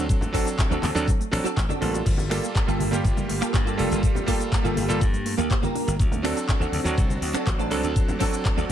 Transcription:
Already playing: F#3 C4 D4 A4
0.09 F#3, kick, closed hi-hat, shaker
0.21 A3, closed hi-hat, low conga, shaker
0.32 F#3 C4 D4 F#4 A4, kick, open hi-hat
0.46 D4, closed hi-hat, shaker
0.58 A3, muted clean electric guitar stroke, kick, clap, closed hi-hat, shaker
0.70 D2 C4 D4 F#4 A4, closed hi-hat, shaker
0.82 D2 C4, clap, open hi-hat, high conga, low conga
0.95 D2 F#3 C4 D4 A4, closed hi-hat, shaker
1.07 F#3, kick, closed hi-hat, shaker
1.20 A3, closed hi-hat, shaker
1.31 A1 F#3 C4 D4 A4, finger snap, open hi-hat
1.44 C4 D4 F#4 A4, muted slap bass stroke, closed hi-hat, shaker
1.56 A1 C4, kick, clap, closed hi-hat, shaker
1.69 C4 D4 F#4 A4, closed hi-hat, high conga, shaker
1.81 A1 G3 A#3 C4 F4 A4, open hi-hat, high conga
1.93 F#4, closed hi-hat, shaker
2.05 G1 F3 A#3 G4 F5 A5, kick, closed hi-hat, crash, shaker
2.18 G3, closed hi-hat, low conga, shaker
2.29 G3 A3 A#3 F4 G4 A4, finger snap, open hi-hat
2.43 A#3, closed hi-hat, shaker
2.55 G3, muted clean electric guitar stroke, kick, clap, closed hi-hat, shaker
2.67 G1 A#3 F4 G4 A4, closed hi-hat, shaker
2.79 G1 A3, open hi-hat, high conga
2.91 G1 G3 A#3 F4 G4, closed hi-hat, shaker
3.04 F1 F3, kick, closed hi-hat, shaker
3.16 G3, closed hi-hat, high conga, shaker
3.28 G1 A3, open hi-hat
3.41 A#3 F4 G4 A4, finger snap, closed hi-hat, shaker
3.53 G2 F3, kick, clap, closed hi-hat, shaker
3.65 G3 A#3 F4 G4 A4, closed hi-hat, shaker
3.77 F1 G3 A#3 D4 F4 A4, open hi-hat
3.90 G1 A#3, closed hi-hat, shaker
4.03 F3, kick, closed hi-hat, shaker
4.15 G3, closed hi-hat, low conga, shaker
4.26 G3 A3 A#3 F4 G4 A4, kick, open hi-hat
4.40 A#3, closed hi-hat, shaker
4.51 G3, muted clean electric guitar stroke, kick, clap, closed hi-hat, shaker
4.64 G1 A#3 F4 G4 A4, closed hi-hat, shaker
4.76 G1 A3, open hi-hat, high conga
4.88 G1 G3 A#3 F4 A4, closed hi-hat, shaker
5.00 G2 F3, kick, closed hi-hat, shaker
5.13 G3, closed hi-hat, shaker
5.25 A3, open hi-hat
5.37 D2 A#3 F4 G4 A4, closed hi-hat, shaker
5.50 F3, kick, clap, closed hi-hat, shaker
5.62 G3 A#3 F4 G4 A#4, closed hi-hat, high conga, shaker
5.75 D4, open hi-hat, high conga
5.87 G1 A#3, closed hi-hat, shaker
5.99 D2 F#3 F#4 C5 D5 A5, kick, closed hi-hat, shaker
6.12 A3, closed hi-hat, low conga, shaker
6.23 F#3 C4 D4 F#4 A4, finger snap, open hi-hat
6.36 D4, closed hi-hat, shaker
6.49 A3, kick, clap, closed hi-hat, shaker
6.60 D2 C4 D4 F#4 A4, closed hi-hat, shaker
6.72 D2 C4, open hi-hat, high conga
6.84 D2 F#3 C4 D4 F#4, closed hi-hat, shaker
6.98 C2 F#3, kick, closed hi-hat, shaker
7.10 A3, closed hi-hat, high conga, shaker
7.22 D2 C4, open hi-hat
7.33 C4 D4 F#4 A4, finger snap, muted slap bass stroke, closed hi-hat, shaker
7.47 A1 F#3, kick, clap, closed hi-hat, shaker
7.58 A3 C4 D4 F#4 A4, closed hi-hat, shaker
7.70 C2 F#3 C4 D4 F#4 A4, open hi-hat
7.83 D2 D4, closed hi-hat, shaker
7.96 F#3, kick, closed hi-hat, shaker
8.08 A3, closed hi-hat, low conga, shaker
8.19 F#3 C4 D4 F#4 A4, kick, open hi-hat
8.33 D4, closed hi-hat, shaker
8.44 A3, muted clean electric guitar stroke, kick, clap, closed hi-hat, shaker
8.57 D2 C4 D4 F#4 A4, closed hi-hat, shaker

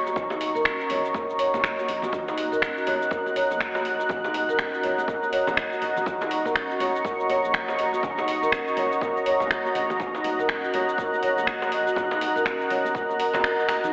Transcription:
Already playing: A#1 F#4 D#5 A#5 C#6
0.06 F#4, djembe tone, cabasa
0.16 kick, high conga, low conga, cabasa
0.30 D#4, djembe slap, djembe tone, cabasa
0.41 D#1, open hi-hat
0.55 A#4, mid tom, cabasa
0.65 finger snap, kick, djembe tone, cabasa
0.80 F#4, cabasa
0.90 C#2 C#5, open hi-hat, djembe tone, high conga
1.05 cabasa
1.14 A#4, kick, djembe tone, low conga, cabasa
1.29 D#1, cabasa
1.39 F#1 C#5, open hi-hat
1.54 D#2 A#3, djembe tone, low conga, cabasa
1.64 finger snap, kick, cabasa
1.78 F#4, djembe tone, cabasa
1.88 A#1, mid tom, open hi-hat
2.02 F#4, high conga, djembe tone, cabasa
2.12 D#1 F#6, kick, high conga, low conga, cabasa
2.27 D#4, djembe slap, cabasa
2.38 D#1, open hi-hat, djembe tone
2.52 A#4, mid tom, cabasa
2.62 finger snap, kick, djembe tone, cabasa
2.77 F#4, cabasa
2.87 C#2 C#5, open hi-hat, djembe tone, high conga
3.02 cabasa
3.11 A#4, kick, low conga, cabasa
3.26 djembe tone, cabasa
3.36 D#1 C#5, mid tom, open hi-hat
3.50 A#1 A#3, djembe tone, cabasa
3.60 finger snap, kick, cabasa
3.75 F#4, djembe slap, djembe tone, cabasa
3.85 open hi-hat
4.00 F#4, cabasa
4.09 kick, high conga, djembe tone, low conga, cabasa
4.24 D#4, djembe slap, cabasa
4.34 D#1, open hi-hat, djembe tone
4.49 A#4, mid tom, cabasa
4.59 C#4, finger snap, kick, djembe tone, cabasa
4.74 F#4, cabasa
4.83 C#2 C#5, open hi-hat, high conga
4.98 djembe tone, cabasa
5.08 A#4, kick, mid tom, low conga, cabasa
5.23 djembe tone, cabasa
5.33 C#5, open hi-hat
5.47 A#1 A#3, high conga, djembe tone, low conga, cabasa
5.57 finger snap, kick, cabasa
5.72 F#4, cabasa
5.82 mid tom, open hi-hat, djembe tone
5.97 F#4, high conga, cabasa
6.06 D#1 C#6, kick, high conga, low conga, cabasa
6.21 D#4, djembe slap, djembe tone, cabasa
6.31 D#1, open hi-hat
6.45 A#4, mid tom, djembe tone, cabasa
6.55 finger snap, kick, cabasa
6.70 F#4, cabasa
6.80 C#2 C#5, open hi-hat, djembe tone, high conga
6.96 cabasa
7.05 A#4, kick, djembe tone, low conga, cabasa
7.20 cabasa
7.29 D#1 C#5, mid tom, open hi-hat, djembe tone
7.44 A#1 A#3, cabasa
7.54 finger snap, kick, cabasa
7.68 F#4, djembe slap, djembe tone, cabasa
7.79 D#5, open hi-hat
7.93 F#4, djembe tone, cabasa
8.03 kick, high conga, low conga, cabasa
8.18 D#4, djembe slap, djembe tone, cabasa
8.28 D#1, open hi-hat
8.42 A#4, mid tom, cabasa
8.52 finger snap, kick, djembe tone, cabasa
8.67 F#4, cabasa
8.76 C#2 C#5, open hi-hat, djembe tone, high conga
8.92 cabasa
9.01 A#4, kick, djembe tone, low conga, cabasa
9.16 D#1, cabasa
9.26 F#1 C#5, open hi-hat
9.40 D#2 A#3, djembe tone, low conga, cabasa
9.51 finger snap, kick, cabasa
9.65 F#4, djembe tone, cabasa
9.75 A#1 D#5, mid tom, open hi-hat
9.90 F#4, djembe tone, high conga, cabasa
10.00 D#1 F#6, kick, high conga, low conga, cabasa
10.14 D#4, djembe slap, cabasa
10.24 D#1, open hi-hat, djembe tone
10.39 A#4, mid tom, cabasa
10.49 finger snap, kick, djembe tone, cabasa
10.64 F#4, cabasa
10.73 C#2 C#5, open hi-hat, djembe tone, high conga
10.89 cabasa
10.98 A#4, kick, low conga, cabasa
11.13 djembe tone, cabasa
11.23 D#1 C#5, mid tom, open hi-hat
11.37 A#1 A#3, djembe tone, cabasa
11.47 finger snap, kick, cabasa
11.62 F#4, djembe slap, djembe tone, cabasa
11.72 D#5, open hi-hat
11.87 F#4, cabasa
11.96 kick, djembe tone, high conga, low conga, cabasa
12.11 D#4, djembe slap, cabasa
12.21 D#1, open hi-hat, djembe tone
12.36 A#4, mid tom, cabasa
12.45 C#4, finger snap, kick, djembe tone, cabasa
12.60 F#4, cabasa
12.70 C#2 C#5, open hi-hat, high conga
12.85 djembe tone, cabasa
12.95 A#4, kick, mid tom, low conga, cabasa
13.09 djembe tone, cabasa
13.20 A#4, open hi-hat
13.34 A#1 F#4, djembe slap, djembe tone, high conga, low conga, cabasa
13.44 A#4, finger snap, cabasa
13.59 D#5, cabasa
13.68 finger snap, mid tom, open hi-hat, djembe tone
13.84 D#4, high conga, cabasa

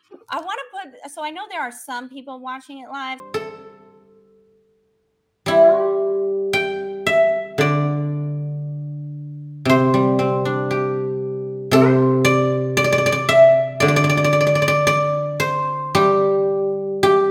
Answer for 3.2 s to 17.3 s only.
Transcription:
Already playing: G3 D4 C5 D5
3.34 A4
5.46 G3 E4
5.80 G4
6.53 G5
7.07 E5
7.58 D3 D5
9.65 C3
9.69 C5
9.94 G3
10.19 C4
10.45 D4
10.71 G4
11.71 C3 C5
12.25 D5
12.77 D5
12.84 D5
12.92 D5
12.98 D5
13.06 D5
13.12 D5
13.29 E5
13.80 D3 D5
13.88 D5
13.96 D5
14.04 D5
14.09 D5
14.17 D5
14.24 D5
14.33 D5
14.41 D5
14.47 D5
14.55 D5
14.62 D5
14.68 D5
14.87 D5
15.40 C5
15.95 G3 G4
17.03 G4

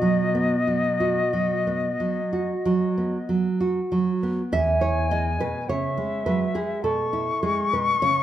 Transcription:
Already playing: B2 F#4 D#5
0.02 F#3
0.35 B3
0.67 F#3
1.00 F#4
1.33 F#3
1.67 B3
2.00 F#3
2.33 F#4
2.65 F#3
2.98 B3
3.29 F#3
3.60 F#4
3.92 F#3
4.23 B3
4.52 E2 E5 G#5
4.81 E4 C#5
5.11 G#3 D#5
5.40 B2 B4
5.69 C#3 C#5 E5
5.97 G#3
6.26 F#3 B4
6.55 G#3 G#4
6.83 B2 A4 C#6
7.13 E4
7.43 G#3 G#4
7.73 B2 B4
8.02 C#3 C#5

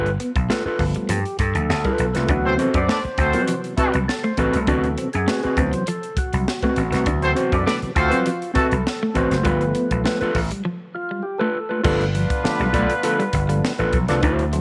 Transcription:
Already playing: G1 B4
0.06 muted clean electric guitar stroke, closed hi-hat
0.20 B3, closed hi-hat
0.36 B1, kick, closed hi-hat
0.50 A3 F4 A4 B4, snare
0.66 F4 A4 B4, muted slap bass stroke, muted clean electric guitar stroke
0.79 G1 F3 A3 B3, kick, open hi-hat
0.94 G3, closed hi-hat
1.09 G2 F3 G4, closed hi-hat
1.25 closed hi-hat
1.39 G2 A4, muted clean electric guitar stroke, kick, closed hi-hat
1.55 D2 F3, closed hi-hat
1.69 D2, snare
1.84 G3 F4 A4 B4, kick, closed hi-hat
1.98 B1, muted clean electric guitar stroke, closed hi-hat
2.14 C2 A3 F4 A4 B4, snare, closed hi-hat
2.28 D2 C3 E3 F#3 B3 D4 F#4, kick, closed hi-hat
2.45 C4 F#4 A4 C5, muted clean electric guitar stroke
2.57 C4 F#4 A4 C5, closed hi-hat
2.74 F#2 D4 A4 B4 C5 D5, kick, closed hi-hat
2.89 A3 D4 A4 B4 D5, snare
3.03 muted slap bass stroke, muted clean electric guitar stroke, closed hi-hat
3.18 D2 C4 F#4 A4 C5, kick, closed hi-hat
3.33 F#3 C4 F#4 B4, closed hi-hat
3.48 C3 E3 F3 F#3 B3, closed hi-hat
3.64 closed hi-hat
3.77 A3 C4 E4 F#4 A4 B4, muted slap bass stroke, muted clean electric guitar stroke, kick, closed hi-hat
3.94 C2 F#3, closed hi-hat
4.08 A4, snare
4.23 A3 C5, closed hi-hat
4.37 A1 C4 F#4 A4 B4, muted clean electric guitar stroke, kick, closed hi-hat
4.53 C2 A3, closed hi-hat
4.67 D2 C3 E3 F#3 B3 C4 D4 F#4 B4, kick, closed hi-hat
4.84 muted clean electric guitar stroke, closed hi-hat
4.98 C4, closed hi-hat
5.13 F#2 G#4, closed hi-hat
5.27 A3 C4 F#4 B4, snare
5.43 C4 F#4 B4, muted clean electric guitar stroke, muted slap bass stroke, closed hi-hat
5.57 D2 C3 E3 F#3 B3 C5, kick, closed hi-hat
5.73 F#3, closed hi-hat
5.87 F3 A4, closed hi-hat
6.03 closed hi-hat
6.17 F#4, muted slap bass stroke, muted clean electric guitar stroke, kick, closed hi-hat
6.33 C2 F#3, closed hi-hat
6.48 snare
6.62 A3 C4 F#4 B4, kick, closed hi-hat
6.76 A1, muted clean electric guitar stroke, closed hi-hat
6.92 C2 A3 C4 F#4 B4, snare, closed hi-hat
7.06 D2 C3 E3 F#3 B3 D4, kick, closed hi-hat
7.22 C4 F#4 A4 C5, muted clean electric guitar stroke, closed hi-hat
7.35 C4 F#4 C5, closed hi-hat
7.52 F#2 D4 A4 B4 D5, kick, closed hi-hat
7.65 A3 D4 A4 B4 D5, snare
7.82 muted slap bass stroke, muted clean electric guitar stroke, closed hi-hat
7.95 D2 C4 F4 F#4 A4 C5, kick, closed hi-hat
8.10 F#3 C4 F#4 B4, closed hi-hat
8.26 F3, closed hi-hat
8.42 closed hi-hat
8.54 A3 C4 E4 F#4 A4 B4, muted slap bass stroke, muted clean electric guitar stroke, kick, closed hi-hat
8.72 C2 F#3, closed hi-hat
8.87 snare
9.03 A3
9.14 A1 C4 F#4 B4 C5, muted clean electric guitar stroke, kick, closed hi-hat
9.31 F#1 A3, snare, closed hi-hat
9.43 G1 F3 G3 A3 B3 F4 A4 B4, kick, closed hi-hat
9.61 muted clean electric guitar stroke, closed hi-hat
9.75 B3, closed hi-hat
9.91 B1, kick, closed hi-hat
10.05 A3 F4 A4 B4, snare
10.21 F4 A4 B4, muted slap bass stroke, muted clean electric guitar stroke, closed hi-hat
10.35 A1, kick, open hi-hat
10.51 G3, closed hi-hat
10.65 F3
10.95 F4, muted clean electric guitar stroke
11.11 G3
11.23 G4
11.38 A3 F4 A4 B4
11.55 muted clean electric guitar stroke
11.69 A3 F4 A4 B4
11.83 G1 D3 F3 G3 A3 B3 D4 F4 A4 B4, kick, crash
12.01 muted clean electric guitar stroke, closed hi-hat
12.15 F3, closed hi-hat
12.30 kick, closed hi-hat
12.44 D3 F3 A3 D4, muted slap bass stroke, muted clean electric guitar stroke, snare
12.59 B1 G3, closed hi-hat
12.73 A3 F4 A4 D5, kick, closed hi-hat
12.90 closed hi-hat
13.03 D3 F3 A3 B3 F4 A4 B4, closed hi-hat
13.20 G3, closed hi-hat
13.33 G1, muted clean electric guitar stroke, kick, closed hi-hat
13.49 D3 F3 G3 A3 B3, closed hi-hat
13.65 snare
13.78 A1 F4 A4 B4, closed hi-hat
13.93 B1 F3, kick, closed hi-hat
14.08 C2 D3 F3 A3 D4 F4 A4 B4, snare, closed hi-hat
14.23 D2 D4 E4 F#4 C5, kick, closed hi-hat
14.39 muted clean electric guitar stroke, closed hi-hat
14.53 E3 F#3 A3 C4, closed hi-hat

